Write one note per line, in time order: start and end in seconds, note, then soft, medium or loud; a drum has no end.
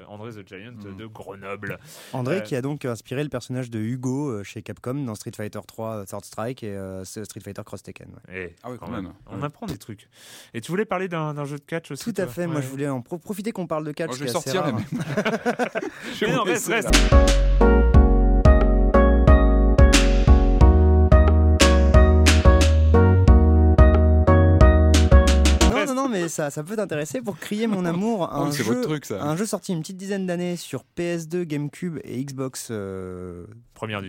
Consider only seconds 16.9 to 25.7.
16.90 17.06 F#1 loud
16.90 17.08 G#3 medium
16.90 17.08 A#3 medium
16.90 17.08 C#4 medium
16.90 17.08 F#4 loud
16.94 snare loud
16.94 clap loud
17.12 17.62 F#1 medium
17.12 17.30 G#3 medium
17.12 17.30 A#3 medium
17.12 17.30 C#4 medium
17.12 17.30 F#4 medium
17.12 17.22 C#5 medium
17.12 kick medium
17.28 snare medium
17.61 17.91 A#1 medium
17.61 17.81 G#3 medium
17.61 17.81 A#3 medium
17.61 17.81 C#4 medium
17.61 17.81 F#4 medium
17.61 17.72 A#4 medium
17.94 18.40 F#1 loud
17.94 18.41 G#3 medium
17.94 18.41 A#3 medium
17.94 18.41 C#4 medium
17.94 18.41 F#4 loud
17.94 kick loud
18.45 18.89 F#1 medium
18.45 18.90 G#3 medium
18.45 18.90 A#3 medium
18.45 18.90 C#4 medium
18.45 18.91 F#4 medium
18.45 18.55 D#5 medium
18.45 kick medium
18.61 cross-stick medium
18.94 19.24 A#1 medium
18.94 19.25 G#3 medium
18.94 19.25 A#3 medium
18.94 19.25 C#4 medium
18.94 19.25 F#4 medium
18.94 19.05 C#5 medium
19.27 19.73 G#1 loud
19.27 19.74 G#3 loud
19.27 19.74 A#3 medium
19.27 19.74 C#4 medium
19.27 19.75 F#4 loud
19.27 19.39 D#5 medium
19.27 kick loud
19.78 20.22 F#1 medium
19.78 20.24 G#3 medium
19.78 20.24 A#3 medium
19.78 20.24 C#4 medium
19.78 20.24 F#4 medium
19.78 19.88 C#5 medium
19.78 kick medium
19.94 snare loud
19.94 clap medium
20.27 20.57 F1 medium
20.27 20.58 G#3 medium
20.27 20.58 A#3 medium
20.27 20.59 C#4 medium
20.27 20.59 F#4 medium
20.27 kick medium
20.61 21.06 D#2 loud
20.61 21.07 F#3 medium
20.61 21.08 A#3 medium
20.61 21.08 D#4 medium
20.61 21.08 F#4 loud
20.61 kick medium
21.12 21.55 D#2 loud
21.12 21.57 F#3 medium
21.12 21.57 A#3 medium
21.12 21.57 D#4 medium
21.12 21.57 F#4 medium
21.12 21.22 D#5 medium
21.12 kick medium
21.28 cross-stick medium
21.61 21.91 C#2 loud
21.61 21.92 F#3 medium
21.61 21.92 A#3 medium
21.61 21.92 D#4 medium
21.61 21.92 F#4 medium
21.61 21.72 C#5 medium
21.61 snare loud
21.61 clap medium
21.94 22.40 D#2 loud
21.94 22.41 F#3 medium
21.94 22.41 A#3 medium
21.94 22.41 D#4 medium
21.94 22.41 F#4 loud
21.94 22.05 D#5 medium
21.94 kick loud
22.28 snare loud
22.28 clap medium
22.45 22.96 D#2 medium
22.45 22.63 F#3 medium
22.45 22.63 A#3 medium
22.45 22.63 D#4 medium
22.45 22.63 F#4 medium
22.45 22.55 C#5 medium
22.45 kick medium
22.61 snare medium
22.94 23.24 F#2 medium
22.94 23.14 F#3 medium
22.94 23.14 A#3 medium
22.94 23.14 D#4 medium
22.94 23.14 F#4 medium
22.94 23.05 A#4 medium
23.27 23.73 D#2 loud
23.27 23.74 F#3 medium
23.27 23.74 A#3 medium
23.27 23.74 D#4 medium
23.27 23.74 F#4 loud
23.27 kick medium
23.78 24.22 D#2 medium
23.78 24.24 F#3 medium
23.78 24.24 A#3 medium
23.78 24.24 D#4 medium
23.78 24.24 F#4 medium
23.78 23.88 D#5 medium
23.78 kick medium
23.94 cross-stick medium
24.27 24.57 F2 loud
24.27 24.58 D#3 medium
24.27 24.58 A#3 medium
24.27 24.58 D#4 medium
24.27 24.59 F#4 medium
24.27 24.39 C#5 medium
24.61 25.06 D#2 loud
24.61 25.08 F#3 medium
24.61 25.08 A#3 medium
24.61 25.08 D#4 medium
24.61 25.08 F#4 loud
24.61 24.72 D#5 medium
24.61 kick medium
24.94 snare medium
25.12 25.55 C#2 medium
25.12 25.57 F#3 medium
25.12 25.57 A#3 medium
25.12 25.57 D#4 medium
25.12 25.57 F#4 medium
25.12 25.22 C#5 medium
25.12 kick medium
25.28 snare medium
25.45 snare medium
25.61 25.70 C2 loud
25.61 25.70 F#3 medium
25.61 25.70 A#3 medium
25.61 25.70 D#4 medium
25.61 25.70 F#4 medium
25.61 snare medium